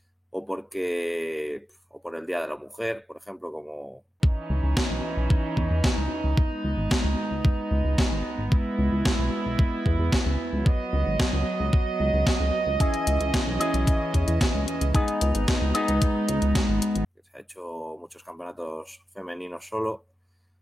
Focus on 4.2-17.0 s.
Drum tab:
HH |----------------|----------------|----------------|----------------|
SD |----o-------o---|----o-------o---|----o-------o---|----o-------o---|
BD |o---o---o-o-o---|o---o---o---o---|o---o---o-o-o---|o---o---o---o---|

HH |xxxxx-xxx-xxx-xx|xxxxx-xxx-xxx-xx|
SD |----o-------o---|----o-------o---|
BD |o---o---o-o-o---|o---o---o---o---|